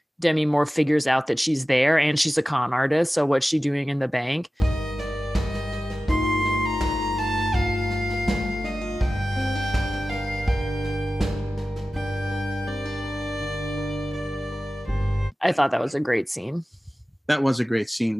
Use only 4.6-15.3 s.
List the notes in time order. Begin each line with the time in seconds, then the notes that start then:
Already playing: G1 G3 D#4
4.61 G2 A#4 D#5, kick, snare
4.98 D5, snare
5.35 G3 D#5, kick, snare
5.54 snare
5.72 G4, snare
5.90 A#4, snare
6.08 G1 G2 A3 D#4 F4 C6, kick, snare
6.44 D#4, snare
6.65 A#5
6.81 A3, kick, snare
7.17 F4 A5, snare
7.36 snare
7.53 G2 F4 F5, kick, snare
7.90 snare
8.10 snare
8.28 A3, kick, snare
8.64 D4 D#5, snare
8.82 F4
9.01 G1 G2 G5, kick, snare
9.36 C4, snare
9.55 D4
9.73 G3, kick, snare
9.93 snare
10.09 A#4 F5, snare
10.47 D3 A#4 G5, kick, snare
10.84 snare
11.20 G3, kick, snare
11.57 A#4, snare
11.76 snare
11.94 G1 G2 G3 D4 A#4 G5
12.31 A#4
12.67 G3 C4 D5
12.86 D4
13.04 A#4
13.40 D3 D4
13.78 A#4
14.13 G3 D5
14.52 A#4
14.87 G1 G2 G4 C5
15.25 G4